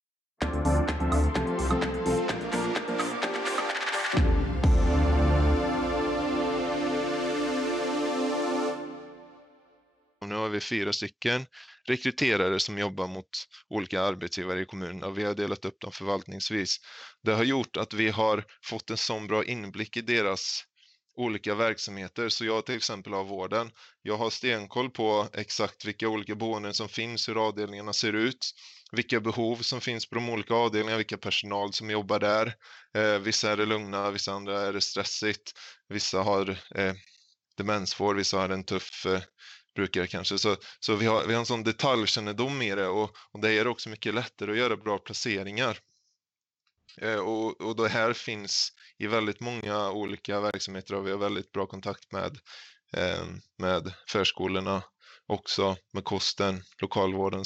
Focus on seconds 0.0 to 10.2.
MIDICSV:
0, 0, Header, 1, 8, 480
1, 0, Start_track
1, 0, Key_signature, -1, "minor"
1, 0, Tempo, 468750
1, 427, Time_signature, 4, 2, 24, 8
1, 10459, End_track
2, 0, Start_track
2, 0, Title_t, "String section"
2, 0, Program_c, 0, 48
2, 427, Note_on_c, 0, 69, 74
2, 427, Note_on_c, 0, 77, 69
2, 427, Note_on_c, 0, 84, 84
2, 428, Note_on_c, 0, 74, 65
2, 1378, Note_off_c, 0, 74, 0
2, 1387, Note_on_c, 0, 72, 74
2, 2328, Note_off_c, 0, 69, 0
2, 2328, Note_off_c, 0, 84, 0
2, 2338, Note_off_c, 0, 72, 0
2, 2346, Note_on_c, 0, 70, 78
2, 2347, Note_on_c, 0, 74, 67
2, 2347, Note_on_c, 0, 86, 89
2, 3298, Note_off_c, 0, 74, 0
2, 3307, Note_on_c, 0, 79, 75
2, 4229, Note_off_c, 0, 77, 0
2, 4248, Note_off_c, 0, 70, 0
2, 4248, Note_off_c, 0, 86, 0
2, 4258, Note_off_c, 0, 79, 0
2, 4267, Note_on_c, 0, 50, 83
2, 4267, Note_on_c, 0, 62, 74
2, 4268, Note_on_c, 0, 72, 74
2, 4268, Note_on_c, 0, 77, 91
2, 8886, Note_off_c, 0, 50, 0
2, 8886, Note_off_c, 0, 62, 0
2, 8886, Note_off_c, 0, 72, 0
2, 8886, Note_off_c, 0, 77, 0
2, 10459, End_track
3, 0, Start_track
3, 0, Title_t, "Supersaw synth"
3, 0, Program_c, 1, 81
3, 427, Note_on_c, 1, 60, 97
3, 427, Note_on_c, 1, 62, 91
3, 427, Note_on_c, 1, 69, 90
3, 427, Note_on_c, 1, 74, 108
3, 428, Note_on_c, 1, 65, 91
3, 604, Note_off_c, 1, 60, 0
3, 604, Note_off_c, 1, 62, 0
3, 604, Note_off_c, 1, 65, 0
3, 604, Note_off_c, 1, 69, 0
3, 604, Note_off_c, 1, 74, 0
3, 668, Note_on_c, 1, 60, 83
3, 668, Note_on_c, 1, 62, 78
3, 668, Note_on_c, 1, 65, 76
3, 668, Note_on_c, 1, 69, 73
3, 668, Note_on_c, 1, 74, 90
3, 951, Note_off_c, 1, 60, 0
3, 951, Note_off_c, 1, 62, 0
3, 951, Note_off_c, 1, 65, 0
3, 951, Note_off_c, 1, 69, 0
3, 951, Note_off_c, 1, 74, 0
3, 1026, Note_on_c, 1, 69, 79
3, 1027, Note_on_c, 1, 60, 84
3, 1027, Note_on_c, 1, 62, 79
3, 1027, Note_on_c, 1, 65, 80
3, 1027, Note_on_c, 1, 76, 97
3, 1204, Note_off_c, 1, 60, 0
3, 1204, Note_off_c, 1, 62, 0
3, 1204, Note_off_c, 1, 65, 0
3, 1204, Note_off_c, 1, 69, 0
3, 1204, Note_off_c, 1, 76, 0
3, 1387, Note_on_c, 1, 67, 91
3, 1388, Note_on_c, 1, 60, 89
3, 1388, Note_on_c, 1, 65, 78
3, 1719, Note_off_c, 1, 60, 0
3, 1719, Note_off_c, 1, 65, 0
3, 1719, Note_off_c, 1, 67, 0
3, 1747, Note_on_c, 1, 69, 93
3, 1748, Note_on_c, 1, 60, 86
3, 1748, Note_on_c, 1, 65, 77
3, 1924, Note_off_c, 1, 60, 0
3, 1924, Note_off_c, 1, 65, 0
3, 1924, Note_off_c, 1, 69, 0
3, 2107, Note_on_c, 1, 65, 74
3, 2108, Note_on_c, 1, 60, 81
3, 2108, Note_on_c, 1, 69, 89
3, 2319, Note_off_c, 1, 60, 0
3, 2319, Note_off_c, 1, 65, 0
3, 2319, Note_off_c, 1, 69, 0
3, 2347, Note_on_c, 1, 62, 104
3, 2347, Note_on_c, 1, 65, 92
3, 2347, Note_on_c, 1, 70, 114
3, 2524, Note_off_c, 1, 62, 0
3, 2524, Note_off_c, 1, 65, 0
3, 2524, Note_off_c, 1, 70, 0
3, 2587, Note_on_c, 1, 65, 78
3, 2587, Note_on_c, 1, 70, 92
3, 2588, Note_on_c, 1, 62, 86
3, 2870, Note_off_c, 1, 62, 0
3, 2870, Note_off_c, 1, 65, 0
3, 2870, Note_off_c, 1, 70, 0
3, 2947, Note_on_c, 1, 62, 87
3, 2947, Note_on_c, 1, 65, 80
3, 2947, Note_on_c, 1, 72, 97
3, 3124, Note_off_c, 1, 62, 0
3, 3124, Note_off_c, 1, 65, 0
3, 3124, Note_off_c, 1, 72, 0
3, 3307, Note_on_c, 1, 58, 90
3, 3307, Note_on_c, 1, 62, 79
3, 3307, Note_on_c, 1, 65, 80
3, 3307, Note_on_c, 1, 67, 84
3, 3307, Note_on_c, 1, 72, 99
3, 3638, Note_off_c, 1, 58, 0
3, 3638, Note_off_c, 1, 62, 0
3, 3638, Note_off_c, 1, 67, 0
3, 3638, Note_off_c, 1, 72, 0
3, 3639, Note_off_c, 1, 65, 0
3, 3668, Note_on_c, 1, 58, 85
3, 3668, Note_on_c, 1, 62, 80
3, 3668, Note_on_c, 1, 65, 83
3, 3668, Note_on_c, 1, 67, 81
3, 3668, Note_on_c, 1, 74, 98
3, 3845, Note_off_c, 1, 58, 0
3, 3845, Note_off_c, 1, 62, 0
3, 3845, Note_off_c, 1, 65, 0
3, 3845, Note_off_c, 1, 67, 0
3, 3845, Note_off_c, 1, 74, 0
3, 4027, Note_on_c, 1, 65, 73
3, 4027, Note_on_c, 1, 74, 91
3, 4028, Note_on_c, 1, 58, 80
3, 4028, Note_on_c, 1, 62, 73
3, 4028, Note_on_c, 1, 67, 76
3, 4239, Note_off_c, 1, 58, 0
3, 4239, Note_off_c, 1, 62, 0
3, 4239, Note_off_c, 1, 65, 0
3, 4239, Note_off_c, 1, 67, 0
3, 4239, Note_off_c, 1, 74, 0
3, 4268, Note_on_c, 1, 69, 80
3, 4269, Note_on_c, 1, 60, 90
3, 4269, Note_on_c, 1, 62, 81
3, 4269, Note_on_c, 1, 65, 80
3, 4269, Note_on_c, 1, 74, 99
3, 4402, Note_off_c, 1, 60, 0
3, 4402, Note_off_c, 1, 62, 0
3, 4402, Note_off_c, 1, 65, 0
3, 4402, Note_off_c, 1, 69, 0
3, 4402, Note_off_c, 1, 74, 0
3, 4748, Note_on_c, 1, 60, 91
3, 4748, Note_on_c, 1, 62, 81
3, 4748, Note_on_c, 1, 65, 81
3, 4748, Note_on_c, 1, 69, 81
3, 4748, Note_on_c, 1, 74, 95
3, 8886, Note_off_c, 1, 60, 0
3, 8886, Note_off_c, 1, 62, 0
3, 8886, Note_off_c, 1, 65, 0
3, 8886, Note_off_c, 1, 69, 0
3, 8886, Note_off_c, 1, 74, 0
3, 10459, End_track
4, 0, Start_track
4, 0, Title_t, "Grand piano"
4, 0, Program_c, 2, 0
4, 661, Note_on_c, 2, 53, 74
4, 665, Note_on_c, 2, 60, 67
4, 669, Note_on_c, 2, 62, 68
4, 673, Note_on_c, 2, 69, 81
4, 818, Note_off_c, 2, 53, 0
4, 820, Note_off_c, 2, 60, 0
4, 822, Note_off_c, 2, 62, 0
4, 824, Note_off_c, 2, 69, 0
4, 1021, Note_on_c, 2, 53, 79
4, 1025, Note_on_c, 2, 60, 73
4, 1029, Note_on_c, 2, 62, 72
4, 1033, Note_on_c, 2, 69, 85
4, 1120, Note_off_c, 2, 53, 0
4, 1122, Note_off_c, 2, 60, 0
4, 1124, Note_off_c, 2, 62, 0
4, 1126, Note_off_c, 2, 69, 0
4, 1380, Note_on_c, 2, 53, 86
4, 1384, Note_on_c, 2, 57, 81
4, 1388, Note_on_c, 2, 60, 79
4, 1392, Note_on_c, 2, 69, 97
4, 1538, Note_off_c, 2, 53, 0
4, 1540, Note_off_c, 2, 57, 0
4, 1542, Note_off_c, 2, 60, 0
4, 1544, Note_off_c, 2, 69, 0
4, 1740, Note_on_c, 2, 53, 87
4, 1743, Note_on_c, 2, 57, 82
4, 1747, Note_on_c, 2, 60, 82
4, 1752, Note_on_c, 2, 69, 98
4, 2075, Note_off_c, 2, 53, 0
4, 2077, Note_off_c, 2, 57, 0
4, 2079, Note_off_c, 2, 60, 0
4, 2081, Note_off_c, 2, 69, 0
4, 2100, Note_on_c, 2, 53, 90
4, 2104, Note_on_c, 2, 57, 81
4, 2108, Note_on_c, 2, 60, 80
4, 2112, Note_on_c, 2, 69, 99
4, 2200, Note_off_c, 2, 53, 0
4, 2202, Note_off_c, 2, 57, 0
4, 2204, Note_off_c, 2, 60, 0
4, 2206, Note_off_c, 2, 69, 0
4, 2581, Note_on_c, 2, 53, 79
4, 2585, Note_on_c, 2, 58, 69
4, 2589, Note_on_c, 2, 62, 73
4, 2592, Note_on_c, 2, 70, 88
4, 2738, Note_off_c, 2, 53, 0
4, 2740, Note_off_c, 2, 58, 0
4, 2742, Note_off_c, 2, 62, 0
4, 2744, Note_off_c, 2, 70, 0
4, 2941, Note_on_c, 2, 53, 79
4, 2945, Note_on_c, 2, 58, 74
4, 2950, Note_on_c, 2, 62, 72
4, 2953, Note_on_c, 2, 70, 91
4, 3040, Note_off_c, 2, 53, 0
4, 3043, Note_off_c, 2, 58, 0
4, 3045, Note_off_c, 2, 62, 0
4, 3047, Note_off_c, 2, 70, 0
4, 3301, Note_on_c, 2, 53, 87
4, 3305, Note_on_c, 2, 58, 83
4, 3310, Note_on_c, 2, 62, 81
4, 3313, Note_on_c, 2, 67, 97
4, 3458, Note_off_c, 2, 53, 0
4, 3460, Note_off_c, 2, 58, 0
4, 3463, Note_off_c, 2, 62, 0
4, 3464, Note_off_c, 2, 67, 0
4, 3661, Note_on_c, 2, 53, 90
4, 3666, Note_on_c, 2, 58, 83
4, 3670, Note_on_c, 2, 62, 82
4, 3674, Note_on_c, 2, 67, 95
4, 3995, Note_off_c, 2, 53, 0
4, 3998, Note_off_c, 2, 58, 0
4, 4000, Note_off_c, 2, 62, 0
4, 4002, Note_off_c, 2, 67, 0
4, 4022, Note_on_c, 2, 53, 90
4, 4025, Note_on_c, 2, 58, 84
4, 4030, Note_on_c, 2, 62, 84
4, 4034, Note_on_c, 2, 67, 102
4, 4121, Note_off_c, 2, 53, 0
4, 4122, Note_off_c, 2, 58, 0
4, 4125, Note_off_c, 2, 62, 0
4, 4127, Note_off_c, 2, 67, 0
4, 4249, Note_on_c, 2, 53, 83
4, 4261, Note_on_c, 2, 60, 80
4, 4273, Note_on_c, 2, 62, 80
4, 4285, Note_on_c, 2, 69, 96
4, 4391, Note_off_c, 2, 53, 0
4, 4398, Note_off_c, 2, 60, 0
4, 4404, Note_off_c, 2, 62, 0
4, 4411, Note_off_c, 2, 69, 0
4, 4730, Note_on_c, 2, 53, 88
4, 4743, Note_on_c, 2, 60, 80
4, 4755, Note_on_c, 2, 62, 79
4, 4767, Note_on_c, 2, 69, 99
4, 9467, Note_off_c, 2, 53, 0
4, 9479, Note_off_c, 2, 60, 0
4, 9492, Note_off_c, 2, 62, 0
4, 9504, Note_off_c, 2, 69, 0
4, 10459, End_track
5, 0, Start_track
5, 0, Title_t, "Detuned saw bass"
5, 0, Program_c, 3, 39
5, 426, Note_on_c, 3, 38, 98
5, 506, Note_off_c, 3, 38, 0
5, 547, Note_on_c, 3, 38, 89
5, 626, Note_off_c, 3, 38, 0
5, 665, Note_on_c, 3, 38, 86
5, 825, Note_off_c, 3, 38, 0
5, 906, Note_on_c, 3, 38, 78
5, 986, Note_off_c, 3, 38, 0
5, 1025, Note_on_c, 3, 38, 83
5, 1105, Note_off_c, 3, 38, 0
5, 1145, Note_on_c, 3, 38, 89
5, 1305, Note_off_c, 3, 38, 0
5, 1386, Note_on_c, 3, 36, 85
5, 1466, Note_off_c, 3, 36, 0
5, 1626, Note_on_c, 3, 36, 99
5, 1785, Note_off_c, 3, 36, 0
5, 1867, Note_on_c, 3, 36, 84
5, 2026, Note_off_c, 3, 36, 0
5, 2106, Note_on_c, 3, 36, 105
5, 2186, Note_off_c, 3, 36, 0
5, 2346, Note_on_c, 3, 34, 102
5, 2426, Note_off_c, 3, 34, 0
5, 2467, Note_on_c, 3, 34, 91
5, 2547, Note_off_c, 3, 34, 0
5, 2586, Note_on_c, 3, 34, 89
5, 2745, Note_off_c, 3, 34, 0
5, 2826, Note_on_c, 3, 34, 83
5, 2906, Note_off_c, 3, 34, 0
5, 2947, Note_on_c, 3, 34, 88
5, 3027, Note_off_c, 3, 34, 0
5, 3067, Note_on_c, 3, 34, 89
5, 3226, Note_off_c, 3, 34, 0
5, 3307, Note_on_c, 3, 31, 85
5, 3386, Note_off_c, 3, 31, 0
5, 3547, Note_on_c, 3, 31, 97
5, 3706, Note_off_c, 3, 31, 0
5, 3787, Note_on_c, 3, 31, 85
5, 3946, Note_off_c, 3, 31, 0
5, 4028, Note_on_c, 3, 31, 106
5, 4107, Note_off_c, 3, 31, 0
5, 4267, Note_on_c, 3, 38, 100
5, 4401, Note_off_c, 3, 38, 0
5, 4747, Note_on_c, 3, 38, 98
5, 5666, Note_off_c, 3, 38, 0
5, 10459, End_track
6, 0, Start_track
6, 0, Title_t, "Impact"
6, 0, Program_c, 4, 103
6, 4268, Note_on_c, 4, 60, 70
6, 9045, Note_off_c, 4, 60, 0
6, 10459, End_track
7, 0, Start_track
7, 0, Title_t, "Riser"
7, 0, Program_c, 5, 103
7, 427, Note_on_c, 5, 60, 76
7, 4267, Note_off_c, 5, 60, 0
7, 10459, End_track
8, 0, Start_track
8, 0, Title_t, "Drums"
8, 426, Note_on_c, 9, 39, 48
8, 426, Note_on_c, 9, 42, 79
8, 427, Note_on_c, 9, 36, 110
8, 529, Note_off_c, 9, 36, 0
8, 529, Note_off_c, 9, 39, 0
8, 529, Note_off_c, 9, 42, 0
8, 547, Note_on_c, 9, 42, 37
8, 649, Note_off_c, 9, 42, 0
8, 666, Note_on_c, 9, 46, 99
8, 768, Note_off_c, 9, 46, 0
8, 787, Note_on_c, 9, 42, 53
8, 889, Note_off_c, 9, 42, 0
8, 907, Note_on_c, 9, 36, 113
8, 907, Note_on_c, 9, 39, 50
8, 907, Note_on_c, 9, 42, 79
8, 1009, Note_off_c, 9, 36, 0
8, 1009, Note_off_c, 9, 39, 0
8, 1009, Note_off_c, 9, 42, 0
8, 1026, Note_on_c, 9, 42, 35
8, 1129, Note_off_c, 9, 42, 0
8, 1146, Note_on_c, 9, 46, 103
8, 1146, Note_on_c, 9, 76, 74
8, 1249, Note_off_c, 9, 46, 0
8, 1249, Note_off_c, 9, 76, 0
8, 1266, Note_on_c, 9, 42, 56
8, 1369, Note_off_c, 9, 42, 0
8, 1386, Note_on_c, 9, 39, 58
8, 1386, Note_on_c, 9, 42, 79
8, 1387, Note_on_c, 9, 36, 118
8, 1489, Note_off_c, 9, 36, 0
8, 1489, Note_off_c, 9, 39, 0
8, 1489, Note_off_c, 9, 42, 0
8, 1506, Note_on_c, 9, 42, 38
8, 1608, Note_off_c, 9, 42, 0
8, 1626, Note_on_c, 9, 46, 105
8, 1729, Note_off_c, 9, 46, 0
8, 1747, Note_on_c, 9, 42, 55
8, 1747, Note_on_c, 9, 76, 79
8, 1849, Note_off_c, 9, 42, 0
8, 1849, Note_off_c, 9, 76, 0
8, 1867, Note_on_c, 9, 36, 114
8, 1867, Note_on_c, 9, 39, 66
8, 1867, Note_on_c, 9, 42, 80
8, 1969, Note_off_c, 9, 36, 0
8, 1969, Note_off_c, 9, 39, 0
8, 1969, Note_off_c, 9, 42, 0
8, 1987, Note_on_c, 9, 42, 38
8, 2090, Note_off_c, 9, 42, 0
8, 2107, Note_on_c, 9, 46, 104
8, 2210, Note_off_c, 9, 46, 0
8, 2347, Note_on_c, 9, 36, 119
8, 2347, Note_on_c, 9, 39, 73
8, 2347, Note_on_c, 9, 42, 81
8, 2449, Note_off_c, 9, 36, 0
8, 2449, Note_off_c, 9, 39, 0
8, 2449, Note_off_c, 9, 42, 0
8, 2467, Note_on_c, 9, 42, 37
8, 2569, Note_off_c, 9, 42, 0
8, 2587, Note_on_c, 9, 39, 76
8, 2587, Note_on_c, 9, 46, 108
8, 2689, Note_off_c, 9, 39, 0
8, 2689, Note_off_c, 9, 46, 0
8, 2706, Note_on_c, 9, 42, 51
8, 2809, Note_off_c, 9, 42, 0
8, 2826, Note_on_c, 9, 39, 82
8, 2826, Note_on_c, 9, 42, 80
8, 2827, Note_on_c, 9, 36, 120
8, 2929, Note_off_c, 9, 36, 0
8, 2929, Note_off_c, 9, 39, 0
8, 2929, Note_off_c, 9, 42, 0
8, 2947, Note_on_c, 9, 42, 38
8, 3049, Note_off_c, 9, 42, 0
8, 3067, Note_on_c, 9, 39, 84
8, 3067, Note_on_c, 9, 46, 108
8, 3067, Note_on_c, 9, 76, 79
8, 3169, Note_off_c, 9, 39, 0
8, 3169, Note_off_c, 9, 46, 0
8, 3169, Note_off_c, 9, 76, 0
8, 3187, Note_on_c, 9, 42, 55
8, 3289, Note_off_c, 9, 42, 0
8, 3307, Note_on_c, 9, 36, 125
8, 3307, Note_on_c, 9, 39, 90
8, 3307, Note_on_c, 9, 42, 82
8, 3409, Note_off_c, 9, 36, 0
8, 3409, Note_off_c, 9, 39, 0
8, 3409, Note_off_c, 9, 42, 0
8, 3427, Note_on_c, 9, 39, 80
8, 3427, Note_on_c, 9, 42, 37
8, 3529, Note_off_c, 9, 39, 0
8, 3529, Note_off_c, 9, 42, 0
8, 3547, Note_on_c, 9, 39, 101
8, 3547, Note_on_c, 9, 46, 112
8, 3649, Note_off_c, 9, 39, 0
8, 3649, Note_off_c, 9, 46, 0
8, 3667, Note_on_c, 9, 39, 84
8, 3667, Note_on_c, 9, 76, 83
8, 3769, Note_off_c, 9, 39, 0
8, 3769, Note_off_c, 9, 76, 0
8, 3787, Note_on_c, 9, 36, 122
8, 3788, Note_on_c, 9, 39, 98
8, 3788, Note_on_c, 9, 42, 82
8, 3847, Note_off_c, 9, 39, 0
8, 3847, Note_on_c, 9, 39, 89
8, 3889, Note_off_c, 9, 36, 0
8, 3890, Note_off_c, 9, 42, 0
8, 3907, Note_off_c, 9, 39, 0
8, 3907, Note_on_c, 9, 39, 91
8, 3907, Note_on_c, 9, 42, 37
8, 3968, Note_off_c, 9, 39, 0
8, 3968, Note_on_c, 9, 39, 93
8, 4010, Note_off_c, 9, 42, 0
8, 4028, Note_off_c, 9, 39, 0
8, 4028, Note_on_c, 9, 39, 108
8, 4028, Note_on_c, 9, 46, 113
8, 4088, Note_off_c, 9, 39, 0
8, 4088, Note_on_c, 9, 39, 93
8, 4130, Note_off_c, 9, 46, 0
8, 4148, Note_off_c, 9, 39, 0
8, 4148, Note_on_c, 9, 39, 93
8, 4148, Note_on_c, 9, 42, 54
8, 4208, Note_off_c, 9, 39, 0
8, 4208, Note_on_c, 9, 39, 97
8, 4251, Note_off_c, 9, 42, 0
8, 4268, Note_on_c, 9, 36, 112
8, 4268, Note_on_c, 9, 38, 90
8, 4310, Note_off_c, 9, 39, 0
8, 4370, Note_off_c, 9, 36, 0
8, 4370, Note_off_c, 9, 38, 0
8, 4747, Note_on_c, 9, 36, 114
8, 4747, Note_on_c, 9, 49, 84
8, 4850, Note_off_c, 9, 36, 0
8, 4850, Note_off_c, 9, 49, 0
8, 10459, End_track
0, 0, End_of_file